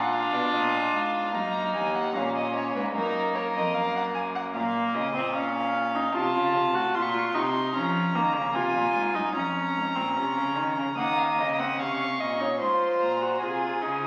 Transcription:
Already playing: cello A#2, viola D4, violin F4 F#5
0.13 violin F5
0.33 cello B2, violin D5
0.53 cello A#2, violin D#5
0.94 cello G#2, violin F5
1.34 cello F#2, viola A#3, violin D#4 A#5
1.75 cello D#2, violin G#5
1.95 violin F#5
2.15 cello A#2, viola A#3, violin C#4 F5
2.35 violin D#5
2.55 violin C#5
2.76 cello G#2, violin B4
2.95 cello F#2, violin D#4 A#4
3.35 violin A#4 C#5
3.54 cello F2, violin D#5
3.74 cello F#2, violin F5
3.96 violin F#5
4.15 violin G#5
4.35 violin F#5
4.55 cello A#2, viola A#3, violin F5
4.94 cello C#3, violin D#5
5.15 cello A#2, viola C4
5.35 viola C#4, violin F5
5.95 viola D#4
6.14 cello C3, viola F4, violin A5
6.34 cello C#3
6.54 cello C3
6.74 cello A2, viola F#4
6.94 cello A#2, viola F4, violin C6
7.02 violin C#6
7.10 violin C6
7.19 violin C#6
7.26 violin C6
7.34 cello C3, viola D#4, violin C#6
7.43 violin C6
7.75 cello F3, viola C#4, violin A#5
8.15 cello D#3, viola A#3
8.35 cello C#3
8.55 cello C3, viola F4, violin G#5
8.75 cello A#2
8.95 cello G#2
9.15 cello F#2, viola D#4
9.35 cello F2, viola C#4, violin A#5
9.75 cello G#2
9.96 cello A#2, viola C4
10.16 cello C3, viola C#4
10.36 cello C#3
10.56 cello D#3
10.77 cello C#3
10.98 cello D#3, viola A#3, violin F#5 D#6
11.18 violin F5
11.38 cello C#3, violin D#5
11.59 viola C4, violin F#5
11.79 cello C3, viola C#4, violin F5 C#6
12.20 cello A#2, violin D#5
12.40 viola D#4, violin C#5
12.60 cello G#2, viola F4, violin C5 C6
13.01 cello A#2, violin A#5
13.21 viola F#4
13.41 cello C3, viola F4, violin G#4 G#5
13.82 cello C#3, viola D#4

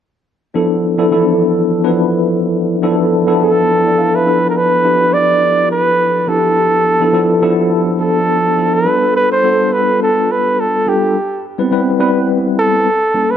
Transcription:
0.54 tine electric piano F3 B3 D4 E4 A4
0.98 tine electric piano F3 B3 D4 E4 A4
1.11 tine electric piano E3 B3 D4 E4 A4
1.18 tine electric piano F3
1.84 tine electric piano F3 B3 D4 E4 B4
2.82 tine electric piano F3 B3 D4 E4 A4
3.27 tine electric piano F3 B3 D4 E4 A4
3.43 flugelhorn A4
3.85 tine electric piano A4 D5
3.98 tine electric piano B4 F5
4.14 flugelhorn B4, tine electric piano E5 A5
4.26 tine electric piano F3 B3 D4 E4 A4
4.50 flugelhorn A#4
4.57 flugelhorn B4
4.83 tine electric piano F3 B3 D4 E4 G4
5.13 flugelhorn D5
5.71 flugelhorn B4
6.27 tine electric piano F3 B3 D4 E4 G4, flugelhorn A4
7.00 tine electric piano F3 B3 D4 E4 A4
7.12 tine electric piano F3 B3 D4 E4 A4
7.42 tine electric piano F3 B3 D4 E4 A4
8.00 flugelhorn A4
8.57 tine electric piano F3 B3 D4 E4 A4
8.74 flugelhorn B4
8.85 tine electric piano G3 B3 D4 F4 A4
9.16 flugelhorn B4
9.32 flugelhorn C5
9.43 tine electric piano G3 B3 D4 F4 A4
9.73 flugelhorn B4
10.03 flugelhorn A4
10.31 flugelhorn B4
10.60 flugelhorn A4
10.86 tine electric piano G3 B3 D4 F4 A4, flugelhorn G4
11.58 tine electric piano G3 B3 C4 E4 B4
11.71 tine electric piano G3 B3 C4 E4 B4
11.99 tine electric piano G3 B3 C4 E4 B4
12.59 flugelhorn A4
13.14 tine electric piano G3 A#3 C#4 E4 A4
13.31 flugelhorn B4

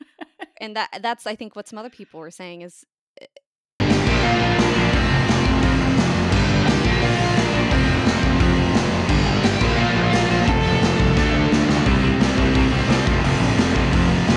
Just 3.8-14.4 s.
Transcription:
Already playing: distorted electric guitar G2 D3 G3
3.90 picked electric bass G1, lead electric guitar G4 G5, snare, open hi-hat
4.06 picked electric bass A#1, distorted electric guitar A#2 F3 A#3, kick, crash
4.23 picked electric bass A#2, lead electric guitar F4 F5
4.41 picked electric bass A#1
4.58 picked electric bass A#1, lead electric guitar D4 D5, snare, open hi-hat
4.75 picked electric bass A#1, distorted electric guitar A#2 F3 A#3
4.93 picked electric bass F1, distorted electric guitar F2 C3 F3, lead electric guitar C4 C5, kick, open hi-hat
5.10 picked electric bass F1
5.28 picked electric bass F1, snare, open hi-hat
5.45 picked electric bass F1, kick
5.62 distorted electric guitar F2 C3 F3, picked electric bass F2, kick, open hi-hat
5.80 picked electric bass F1
5.97 picked electric bass F1, snare, open hi-hat
6.14 picked electric bass F1
6.31 picked electric bass G1, distorted electric guitar G2 D3 G3, kick, crash
6.50 picked electric bass G1
6.66 picked electric bass C2, lead electric guitar G4 G5, snare, open hi-hat
6.84 picked electric bass A#1, distorted electric guitar A#2 F3 A#3, kick
7.02 picked electric bass A#2, lead electric guitar F4 F5, open hi-hat
7.19 picked electric bass A#1
7.36 picked electric bass A#1, lead electric guitar D4 D5, snare, open hi-hat
7.52 picked electric bass A#1, distorted electric guitar A#2 F3 A#3
7.70 picked electric bass F1, distorted electric guitar F2 C3 F3, lead electric guitar C4 C5, kick, open hi-hat
7.88 picked electric bass F1
8.05 picked electric bass F1, snare, open hi-hat
8.23 picked electric bass F1, kick
8.38 distorted electric guitar F2 C3 F3, picked electric bass F2, kick, open hi-hat
8.57 picked electric bass F1
8.74 picked electric bass F1, snare, open hi-hat
8.91 picked electric bass F1
9.08 picked electric bass G1, distorted electric guitar G2 D3 G3, kick, crash
9.26 picked electric bass G1
9.43 picked electric bass G1, lead electric guitar G4 G5, snare, open hi-hat
9.59 picked electric bass A#1, distorted electric guitar A#2 F3 A#3, kick, crash
9.76 picked electric bass A#2, lead electric guitar F4 F5
9.95 picked electric bass A#1
10.10 picked electric bass A#1, lead electric guitar F4 F5, snare, open hi-hat
10.29 picked electric bass A#1, distorted electric guitar A#2 F3 A#3
10.45 picked electric bass F1, distorted electric guitar F2 C3 F3, lead electric guitar A4 A5, kick, open hi-hat
10.64 picked electric bass F1
10.82 picked electric bass F1, snare, open hi-hat
11.00 picked electric bass C2, kick
11.16 picked electric bass D2, distorted electric guitar D3 A3 D4, kick, snare
11.34 picked electric bass D2
11.52 picked electric bass D2, snare
11.69 picked electric bass D2, snare
11.85 picked electric bass C2, distorted electric guitar C3 G3 C4, kick, open hi-hat
12.03 picked electric bass C2, distorted electric guitar C3 G3 C4
12.20 picked electric bass C2, distorted electric guitar C3 G3 C4, snare, open hi-hat
12.37 picked electric bass C2, distorted electric guitar C3 G3 C4, kick
12.55 picked electric bass C2, distorted electric guitar C3 G3 C4, kick, open hi-hat
12.72 picked electric bass C2, distorted electric guitar C3 G3 C4
12.89 picked electric bass C2, distorted electric guitar C3 G3 C4, snare, open hi-hat
13.06 picked electric bass F1, distorted electric guitar F2 C3 F3, kick
13.23 picked electric bass F1, distorted electric guitar F2 C3 F3, open hi-hat
13.40 picked electric bass A#1, distorted electric guitar F2 C3 F3
13.57 picked electric bass F1, distorted electric guitar F2 C3 F3, snare, open hi-hat
13.75 distorted electric guitar F2 C3 F3, kick
13.92 picked electric bass F1, distorted electric guitar F2 C3 F3, kick, open hi-hat
14.10 distorted electric guitar F2 C3 F3
14.27 picked electric bass F1, distorted electric guitar F2 C3 F3, snare, open hi-hat

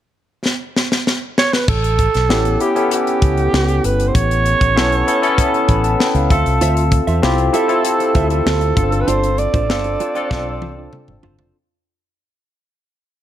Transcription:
0.46 snare
0.76 snare
0.92 snare
1.07 snare
1.38 alto saxophone C#5, snare
1.53 alto saxophone B4, snare
1.68 fingered electric bass A1, alto saxophone A4, kick, crash
1.84 closed hi-hat
1.99 kick, closed hi-hat
2.14 fingered electric bass B1, snare, closed hi-hat
2.29 fingered electric bass A1, tine electric piano B3 C#4 E4 G4, snare
2.45 closed hi-hat
2.60 tine electric piano B3 C#4 E4 G4, alto saxophone G4, closed hi-hat
2.75 tine electric piano B3 C#4 E4 A4, closed hi-hat
2.91 alto saxophone G4, closed hi-hat
3.07 closed hi-hat
3.22 fingered electric bass C#2, kick, closed hi-hat
3.37 closed hi-hat
3.53 fingered electric bass C#2, snare
3.68 closed hi-hat
3.84 fingered electric bass G1, alto saxophone B4, closed hi-hat
4.00 closed hi-hat
4.08 alto saxophone C5
4.15 fingered electric bass A1, alto saxophone C#5, kick, closed hi-hat
4.31 closed hi-hat
4.46 closed hi-hat
4.61 fingered electric bass A1, kick, closed hi-hat
4.76 fingered electric bass B1, tine electric piano B3 C#4 E4 A4, snare
4.92 closed hi-hat
5.07 tine electric piano B3 C#4 E4 A4, closed hi-hat
5.22 tine electric piano B3 C#4 E4 A4, closed hi-hat
5.38 kick, closed hi-hat
5.54 closed hi-hat
5.68 fingered electric bass A1, tine electric piano B5, kick, closed hi-hat
5.84 tine electric piano A5, closed hi-hat
6.00 tine electric piano G5, snare
6.15 fingered electric bass C#2, tine electric piano F5, closed hi-hat
6.30 fingered electric bass D2, tine electric piano C4 F4 A4 E5, kick, closed hi-hat
6.46 fingered electric bass C2, closed hi-hat
6.61 fingered electric bass D2, clean electric guitar F4 C5 E5, closed hi-hat
6.77 muted clean electric guitar stroke, closed hi-hat
6.92 muted clean electric guitar stroke, kick, closed hi-hat
7.07 fingered electric bass E2, clean electric guitar F4 C5 E5, closed hi-hat
7.22 fingered electric bass C2, tine electric piano C4 E4 F4 G4, muted clean electric guitar stroke, snare
7.38 muted clean electric guitar stroke, closed hi-hat
7.52 tine electric piano C4 E4 F4 A4, clean electric guitar F4 C5 E5, alto saxophone A4, closed hi-hat
7.68 tine electric piano C4 E4 F4 A4, clean electric guitar F4 C5 E5, closed hi-hat
7.85 muted clean electric guitar stroke, closed hi-hat
8.00 muted clean electric guitar stroke, closed hi-hat
8.15 fingered electric bass D2, clean electric guitar F4 C5 E5, kick, closed hi-hat
8.30 clean electric guitar F4 C5 E5, alto saxophone A4, closed hi-hat
8.46 fingered electric bass D2, muted clean electric guitar stroke, snare
8.61 muted clean electric guitar stroke, closed hi-hat
8.76 fingered electric bass G1, tine electric piano B3 D4 F4 A4, kick, closed hi-hat
8.83 tine electric piano C4
8.92 muted clean electric guitar stroke, closed hi-hat
9.01 alto saxophone B4
9.07 fingered electric bass G1, clean electric guitar D4 F4 D5, alto saxophone C5, closed hi-hat
9.23 muted clean electric guitar stroke, closed hi-hat
9.38 alto saxophone D5, muted clean electric guitar stroke, closed hi-hat
9.54 fingered electric bass A1, clean electric guitar D4 F4 C5, kick, closed hi-hat
9.69 fingered electric bass G1, tine electric piano C4 D4 F4 A4, muted clean electric guitar stroke, snare
9.84 muted clean electric guitar stroke, closed hi-hat
10.00 tine electric piano C4 D4 F4 C5, clean electric guitar D4 F4 C5, closed hi-hat
10.15 tine electric piano C4 D4 F4 A4, clean electric guitar D4 F4 C5, closed hi-hat
10.31 fingered electric bass B1, muted clean electric guitar stroke, kick, snare
10.46 muted clean electric guitar stroke
10.62 fingered electric bass C2, clean electric guitar D4 F4 C5, high tom
10.77 clean electric guitar D4 F4 D5
10.93 mid tom
11.08 fingered electric bass G1, muted clean electric guitar stroke, mid tom
11.23 fingered electric bass G1, clean electric guitar D4 F4 C5, floor tom
11.39 fingered electric bass F1, clean electric guitar D4 F4 C5, floor tom

